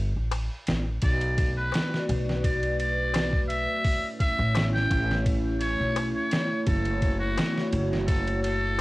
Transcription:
Already playing: upright bass G1
0.16 upright bass A1
0.31 ride, darbuka tek
0.67 upright bass A1, snare, ride
1.02 upright bass B1, analog synth pad A3 F#4 B4 D5, muted trumpet D5, kick, ride
1.21 ride
1.38 kick, ride
1.57 muted trumpet B4
1.72 snare, ride, darbuka tek
1.94 snare
2.09 upright bass B1, ride
2.29 snare
2.44 muted trumpet D5, kick, ride
2.63 ride
2.79 muted trumpet D5, ride
3.14 snare, ride, darbuka tek
3.33 kick
3.49 muted trumpet E5, ride
3.84 analog synth pad C#4 E4 C#5, kick, open hi-hat
4.20 muted trumpet E5, kick, ride
4.39 upright bass A1
4.55 snare, ride, darbuka tek
4.74 muted trumpet G5, snare
4.91 upright bass A1, kick, ride
5.11 snare
5.26 kick, ride
5.61 muted trumpet C#5, ride
5.80 upright bass B1
5.96 ride, darbuka tek
6.15 muted trumpet C#5
6.31 snare, ride
6.66 upright bass F#1, analog synth pad F#4, muted trumpet A4, kick, ride
6.85 ride
7.02 kick, ride
7.19 muted trumpet F#4
7.38 snare, ride, darbuka tek
7.58 snare
7.73 upright bass F#1, ride
7.93 snare
8.07 muted trumpet A4, kick, ride
8.28 ride
8.43 muted trumpet A4, ride

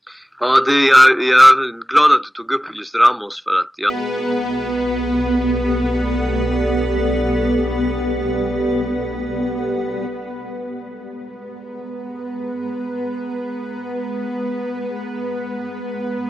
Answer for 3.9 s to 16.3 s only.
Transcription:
Already playing: synth drone B3 B4, ambient pad F#5
3.93 synth drone B1, ambient pad B3
4.32 ambient pad G4
4.59 ambient pad A4 D5
10.08 ambient pad G#3, synth drone B3 B4
10.35 ambient pad A#5
10.40 ambient pad G#4
10.53 ambient pad B4
16.26 ambient pad F#4

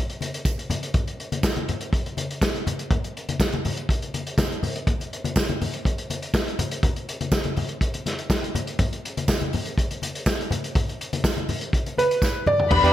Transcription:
0.10 closed hi-hat
0.21 closed hi-hat, high conga
0.34 closed hi-hat
0.45 kick, closed hi-hat, tambourine, muted conga
0.58 closed hi-hat, muted conga
0.70 closed hi-hat, high conga, low conga
0.83 closed hi-hat
0.94 kick, closed hi-hat, muted conga, low conga
1.07 closed hi-hat, muted conga
1.20 closed hi-hat
1.32 closed hi-hat, high conga
1.43 kick, snare, tambourine
1.56 closed hi-hat, high conga
1.69 closed hi-hat, high conga, low conga
1.81 closed hi-hat
1.93 kick, closed hi-hat, muted conga
2.06 closed hi-hat, muted conga
2.17 closed hi-hat, high conga
2.31 closed hi-hat
2.41 kick, snare, tambourine, muted conga
2.55 closed hi-hat, muted conga
2.67 closed hi-hat, high conga, low conga
2.79 closed hi-hat
2.91 kick, closed hi-hat, muted conga, low conga
3.04 closed hi-hat, muted conga
3.17 closed hi-hat
3.29 closed hi-hat, high conga
3.40 kick, snare, tambourine, muted conga
3.52 closed hi-hat, muted conga, high conga
3.65 open hi-hat, high conga, low conga
3.77 closed hi-hat
3.89 kick, closed hi-hat, muted conga
4.02 closed hi-hat, muted conga
4.14 closed hi-hat, high conga
4.27 closed hi-hat
4.38 kick, snare, tambourine, muted conga, high conga
4.51 closed hi-hat, muted conga
4.63 open hi-hat, high conga, low conga
4.76 closed hi-hat
4.87 kick, closed hi-hat, low conga
5.00 closed hi-hat, muted conga
5.13 closed hi-hat
5.24 closed hi-hat, high conga
5.36 kick, snare, tambourine, muted conga
5.48 closed hi-hat, muted conga, high conga
5.61 open hi-hat, high conga, low conga
5.74 closed hi-hat
5.85 kick, closed hi-hat, muted conga
5.98 closed hi-hat
6.10 closed hi-hat, high conga
6.22 closed hi-hat
6.34 kick, snare, tambourine, muted conga
6.47 closed hi-hat, muted conga
6.59 closed hi-hat, high conga, low conga
6.71 closed hi-hat
6.83 kick, closed hi-hat, muted conga, low conga
6.96 closed hi-hat, muted conga
7.09 closed hi-hat
7.21 closed hi-hat, high conga
7.32 kick, snare, tambourine
7.44 closed hi-hat, high conga
7.56 open hi-hat, high conga, low conga
7.69 closed hi-hat
7.81 kick, closed hi-hat
7.94 closed hi-hat, muted conga
8.06 snare, closed hi-hat, high conga
8.19 closed hi-hat
8.30 kick, snare, tambourine
8.43 closed hi-hat, muted conga
8.55 closed hi-hat, high conga, low conga
8.67 closed hi-hat
8.79 kick, closed hi-hat, muted conga, low conga
8.93 closed hi-hat, muted conga
9.05 closed hi-hat
9.17 closed hi-hat, high conga
9.28 kick, snare, tambourine, muted conga
9.40 closed hi-hat, muted conga, high conga
9.53 open hi-hat, high conga, low conga
9.66 closed hi-hat
9.78 kick, closed hi-hat, muted conga
9.91 closed hi-hat, muted conga
10.02 closed hi-hat, high conga
10.15 closed hi-hat
10.26 kick, snare, tambourine
10.39 closed hi-hat, muted conga
10.51 closed hi-hat, high conga, low conga
10.64 closed hi-hat
10.75 kick, closed hi-hat, muted conga, low conga
10.88 closed hi-hat, muted conga
11.01 closed hi-hat
11.13 closed hi-hat, high conga
11.24 kick, snare, tambourine
11.36 closed hi-hat, high conga
11.49 open hi-hat, high conga, low conga
11.61 closed hi-hat
11.73 kick, closed hi-hat
11.86 closed hi-hat, muted conga
11.98 grand piano B4, closed hi-hat, high conga
12.11 closed hi-hat
12.22 kick, snare, tambourine
12.46 grand piano D5, mid tom, high conga, low conga
12.60 floor tom
12.70 fingered electric bass E2, tonewheel organ E3 B3 D4 G4, string section B4 B5, muted clean electric guitar stroke, kick, crash, low conga
12.83 fingered electric bass E2, clean electric guitar D4 G4 B4, closed hi-hat, muted conga

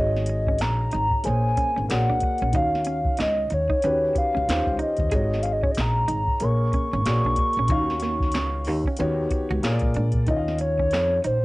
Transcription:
Already playing: upright bass G#1, upright piano G#3 D#4 F#4, soft synth lead D#5
0.00 upright piano C#5
0.16 snare
0.26 muted clean electric guitar stroke, closed hi-hat
0.47 clean electric guitar C#4, kick
0.58 upright bass A#1, soft synth lead A#5, snare, closed hi-hat
0.63 clap
0.92 upright bass G#1, clean electric guitar D#4, closed hi-hat
1.11 kick
1.24 upright bass A#1, upright piano A#3 G#4 C5 C#5, soft synth lead G#5, muted clean electric guitar stroke, closed hi-hat
1.57 clean electric guitar C#4, kick, closed hi-hat
1.76 upright bass G#1, clean electric guitar C#4
1.89 upright bass A#1, upright piano A#3 F#4 G#4 C#5 D5, soft synth lead F#5, snare, clap, closed hi-hat
2.10 upright bass C#2, clean electric guitar D4
2.20 muted clean electric guitar stroke, kick, closed hi-hat
2.38 upright bass A#1, closed hi-hat
2.42 clean electric guitar C#4
2.52 upright bass D#2, upright piano D#3 C#4 F#4 F5, clean electric guitar D#4, kick, closed hi-hat
2.57 soft synth lead F5
2.75 snare
2.85 clean electric guitar C#4, closed hi-hat
3.05 kick
3.17 upright bass C#2, clean electric guitar D#4, snare, closed hi-hat
3.21 soft synth lead D#5, clap
3.50 upright bass D#2, soft synth lead C#5, muted clean electric guitar stroke, closed hi-hat
3.69 clean electric guitar D#4, kick
3.82 upright bass D#2, upright piano D#3 C#4 F#4 G4 B4, clean electric guitar C#4, closed hi-hat
4.15 soft synth lead F5, muted clean electric guitar stroke, kick, closed hi-hat
4.35 upright bass C#2, clean electric guitar C#4
4.48 upright bass D#2, upright piano D#3 C#4 F4 G4 C5, snare, clap, closed hi-hat
4.67 upright bass C#2, kick
4.79 clean electric guitar D#4, soft synth lead D#5, closed hi-hat
4.97 upright bass D#2, kick, closed hi-hat
5.11 upright bass G#1, upright piano G#3 D#4 F#4 C#5, clean electric guitar G#4, kick, closed hi-hat
5.34 snare
5.43 soft synth lead F5, muted clean electric guitar stroke, closed hi-hat
5.53 soft synth lead D#5
5.63 clean electric guitar C#4, soft synth lead C#5, kick
5.71 soft synth lead D#5, closed hi-hat
5.77 upright bass A#1, soft synth lead A#5, snare, clap
6.08 upright bass G#1, clean electric guitar D#4, closed hi-hat
6.27 kick
6.40 upright bass A#1, upright piano A#3 G#4 A#4 C#5, soft synth lead C#6, muted clean electric guitar stroke, closed hi-hat
6.73 clean electric guitar C#4, kick, closed hi-hat
6.93 upright bass G#1, clean electric guitar C#4
7.06 upright bass A#1, upright piano A#3 F#4 G#4 C#5 D5, snare, clap, closed hi-hat
7.25 upright bass B1, clean electric guitar D4
7.36 muted clean electric guitar stroke, kick, closed hi-hat
7.53 upright bass A#1, closed hi-hat
7.59 clean electric guitar C#4
7.68 upright bass D#2, upright piano D#3 C#4 F4 F5, clean electric guitar D#4, kick, closed hi-hat
7.77 upright piano F#4
7.90 snare
8.00 clean electric guitar A#3, snare, closed hi-hat
8.20 kick, snare
8.32 upright bass C#2, snare, closed hi-hat
8.36 clean electric guitar C#4, clap
8.65 upright bass D#2, muted clean electric guitar stroke, open hi-hat
8.84 clean electric guitar C#4, kick
8.97 upright bass D#2, upright piano D#3 B3 F#4 G4, clean electric guitar C#4, closed hi-hat
9.01 upright piano C#5
9.31 muted clean electric guitar stroke, kick, closed hi-hat
9.51 upright bass C#2, clean electric guitar F#4
9.63 upright bass A#1, upright piano A#3 F4 G#4 C#5, snare, clap, closed hi-hat
9.71 upright piano D5
9.79 upright bass A#1, kick, closed hi-hat
9.94 upright bass A#2, clean electric guitar D4, closed hi-hat
10.12 kick, closed hi-hat
10.26 upright bass D#2, upright piano D#3 C#4 F4, clean electric guitar D#4, soft synth lead D#5, kick, closed hi-hat
10.30 upright piano D#5
10.37 upright piano F5
10.48 snare
10.58 soft synth lead C#5, muted clean electric guitar stroke, closed hi-hat
10.79 clean electric guitar C#4, kick
10.91 upright bass F2, snare, closed hi-hat
10.95 clap
11.24 upright bass A#1, clean electric guitar D#4, soft synth lead C5, closed hi-hat

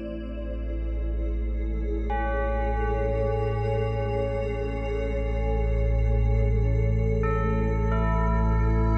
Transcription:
Already playing: synth drone A1 A2, singing bowl A3, ambient pad E4 G#4
0.07 ambient pad A4
1.13 ambient pad C#5
2.10 tubular bells C#4
6.94 ambient pad E4
7.23 tubular bells A4
7.92 tubular bells E4
8.50 ambient pad C5

